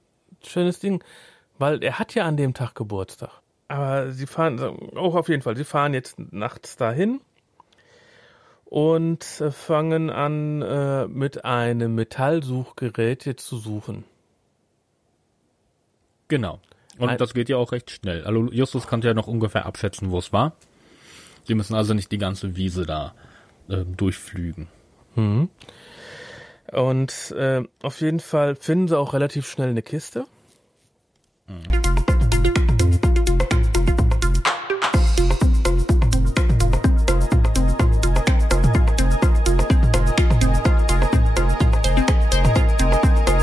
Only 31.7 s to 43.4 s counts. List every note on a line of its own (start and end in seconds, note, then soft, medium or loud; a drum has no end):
31.73 31.77 F4 loud
31.73 shaker soft
31.84 32.01 F1 medium
31.84 31.88 F4 medium
31.84 closed hi-hat medium
31.84 shaker medium
31.97 percussion blips soft
31.97 shaker soft
32.08 32.14 F4 medium
32.08 kick loud
32.08 cross-stick medium
32.08 shaker medium
32.21 mid tom medium
32.21 shaker soft
32.32 32.48 F1 medium
32.32 32.36 F4 loud
32.32 closed hi-hat medium
32.32 percussion blips soft
32.32 shaker medium
32.45 32.48 F4 loud
32.45 shaker soft
32.56 32.59 F4 medium
32.56 finger snap medium
32.56 kick loud
32.56 shaker soft
32.68 mid tom medium
32.68 percussion blips soft
32.68 shaker soft
32.79 32.96 F2 loud
32.79 32.85 F4 medium
32.79 cross-stick soft
32.79 closed hi-hat medium
32.79 shaker medium
32.92 shaker soft
33.03 33.07 F4 loud
33.03 kick loud
33.03 percussion blips soft
33.03 shaker medium
33.16 33.19 F4 loud
33.16 closed hi-hat soft
33.16 shaker soft
33.27 33.43 F1 loud
33.27 33.31 F4 medium
33.27 closed hi-hat medium
33.27 shaker medium
33.40 cross-stick medium
33.40 percussion blips soft
33.40 shaker soft
33.51 33.57 F4 medium
33.51 finger snap medium
33.51 kick loud
33.51 mid tom medium
33.51 shaker medium
33.63 shaker soft
33.74 33.91 F1 medium
33.74 33.78 F4 loud
33.74 closed hi-hat medium
33.74 percussion blips soft
33.74 shaker medium
33.87 33.91 F4 loud
33.87 kick medium
33.87 shaker soft
33.98 34.02 F4 medium
33.98 kick loud
33.98 mid tom medium
33.98 shaker medium
34.11 cross-stick soft
34.11 percussion blips soft
34.11 shaker soft
34.22 34.39 F1 medium
34.22 34.25 F4 loud
34.22 closed hi-hat medium
34.22 shaker medium
34.35 closed hi-hat soft
34.35 shaker soft
34.46 34.52 F5 medium
34.46 clap loud
34.70 34.74 G4 loud
34.83 clap medium
34.93 35.00 F4 medium
34.93 43.42 A#4 medium
34.93 kick loud
34.93 cross-stick medium
34.93 crash loud
34.93 percussion blips soft
34.93 shaker soft
35.07 shaker soft
35.17 35.34 F1 loud
35.17 35.23 F4 medium
35.17 closed hi-hat medium
35.17 shaker medium
35.30 cross-stick soft
35.30 percussion blips soft
35.30 shaker soft
35.40 35.45 C4 medium
35.40 kick loud
35.40 shaker medium
35.54 43.42 D#5 medium
35.54 shaker soft
35.65 35.82 F1 medium
35.65 35.71 F4 medium
35.65 cross-stick medium
35.65 closed hi-hat medium
35.65 percussion blips soft
35.65 shaker loud
35.79 shaker soft
35.89 35.95 F4 medium
35.89 kick loud
35.89 shaker medium
36.02 cross-stick soft
36.02 mid tom medium
36.02 percussion blips soft
36.02 shaker soft
36.08 43.42 G#5 medium
36.12 36.29 F1 medium
36.12 36.17 C4 medium
36.12 closed hi-hat medium
36.12 shaker medium
36.26 shaker soft
36.36 36.42 F4 medium
36.36 finger snap loud
36.36 kick loud
36.36 cross-stick medium
36.36 percussion blips soft
36.36 shaker medium
36.49 mid tom loud
36.49 shaker soft
36.60 36.77 F1 loud
36.60 36.66 F4 medium
36.60 closed hi-hat medium
36.60 shaker medium
36.73 cross-stick soft
36.73 percussion blips soft
36.73 shaker soft
36.84 36.88 C4 medium
36.84 kick loud
36.84 shaker medium
36.98 shaker soft
37.08 37.24 F1 loud
37.08 37.14 F4 medium
37.08 cross-stick medium
37.08 closed hi-hat medium
37.08 percussion blips soft
37.08 shaker medium
37.21 shaker soft
37.31 37.38 F4 medium
37.31 kick loud
37.31 mid tom medium
37.31 shaker medium
37.45 cross-stick soft
37.45 percussion blips soft
37.45 shaker soft
37.55 37.72 F1 medium
37.55 37.59 C4 medium
37.55 closed hi-hat medium
37.55 shaker medium
37.69 shaker soft
37.79 37.85 F4 medium
37.79 kick loud
37.79 cross-stick medium
37.79 mid tom medium
37.79 percussion blips soft
37.79 shaker medium
37.92 shaker soft
38.03 38.20 F1 medium
38.03 38.09 F4 medium
38.03 closed hi-hat medium
38.03 shaker medium
38.16 cross-stick soft
38.16 percussion blips soft
38.16 shaker soft
38.26 38.31 C4 medium
38.26 finger snap loud
38.26 kick loud
38.26 shaker medium
38.40 shaker soft
38.51 38.67 F1 loud
38.51 38.57 F4 medium
38.51 cross-stick medium
38.51 closed hi-hat medium
38.51 percussion blips soft
38.51 shaker medium
38.64 mid tom medium
38.64 shaker soft
38.74 38.81 F4 medium
38.74 kick loud
38.74 shaker medium
38.88 cross-stick soft
38.88 percussion blips soft
38.88 shaker soft
38.98 39.15 F1 loud
38.98 39.02 C4 medium
38.98 closed hi-hat loud
38.98 shaker medium
39.11 shaker soft
39.22 39.28 F4 medium
39.22 kick loud
39.22 cross-stick medium
39.22 percussion blips soft
39.22 shaker medium
39.35 shaker soft
39.46 39.62 F1 loud
39.46 39.52 F4 medium
39.46 closed hi-hat loud
39.46 shaker medium
39.59 cross-stick soft
39.59 percussion blips soft
39.59 shaker soft
39.70 39.74 C4 medium
39.70 kick loud
39.70 shaker medium
39.83 mid tom medium
39.83 shaker soft
39.94 40.10 F1 medium
39.94 40.00 F4 medium
39.94 cross-stick medium
39.94 closed hi-hat loud
39.94 percussion blips soft
39.94 shaker medium
40.07 shaker soft
40.18 40.23 F4 medium
40.18 finger snap loud
40.18 kick loud
40.18 shaker medium
40.30 cross-stick soft
40.30 mid tom loud
40.30 percussion blips soft
40.30 shaker soft
40.41 40.58 F1 loud
40.41 40.45 C4 medium
40.41 closed hi-hat medium
40.41 shaker medium
40.54 shaker soft
40.65 40.71 F4 medium
40.65 kick loud
40.65 cross-stick medium
40.65 percussion blips soft
40.65 shaker medium
40.79 shaker soft
40.89 41.05 F1 loud
40.89 40.95 F4 medium
40.89 closed hi-hat loud
40.89 shaker medium
41.02 cross-stick soft
41.02 percussion blips soft
41.02 shaker soft
41.13 41.17 C4 medium
41.13 kick loud
41.13 mid tom medium
41.13 shaker medium
41.26 shaker soft
41.37 41.53 F1 medium
41.37 41.42 F4 medium
41.37 cross-stick medium
41.37 closed hi-hat loud
41.37 percussion blips soft
41.37 shaker medium
41.49 shaker soft
41.60 41.66 F4 medium
41.60 kick loud
41.60 mid tom medium
41.60 shaker medium
41.73 cross-stick soft
41.73 percussion blips soft
41.73 shaker soft
41.84 42.01 F1 medium
41.84 41.88 C5 medium
41.84 closed hi-hat loud
41.84 shaker medium
41.97 42.00 C4 medium
41.97 shaker soft
42.08 42.12 G#4 medium
42.08 finger snap loud
42.08 kick loud
42.08 cross-stick medium
42.08 percussion blips soft
42.08 shaker medium
42.21 shaker soft
42.32 42.48 F1 loud
42.32 42.36 C5 loud
42.32 closed hi-hat loud
42.32 shaker medium
42.45 cross-stick soft
42.45 mid tom medium
42.45 percussion blips soft
42.45 shaker soft
42.55 42.61 F4 medium
42.55 kick loud
42.55 cross-stick medium
42.55 percussion blips soft
42.55 shaker medium
42.69 shaker soft
42.79 42.96 F1 loud
42.79 42.83 C4 medium
42.79 closed hi-hat medium
42.79 shaker medium
42.92 cross-stick soft
42.92 percussion blips soft
42.92 shaker soft
43.03 43.07 C4 medium
43.03 kick loud
43.03 shaker medium
43.16 shaker soft
43.27 43.42 F1 medium
43.27 43.33 F4 medium
43.27 cross-stick medium
43.27 closed hi-hat medium
43.27 percussion blips soft
43.27 shaker medium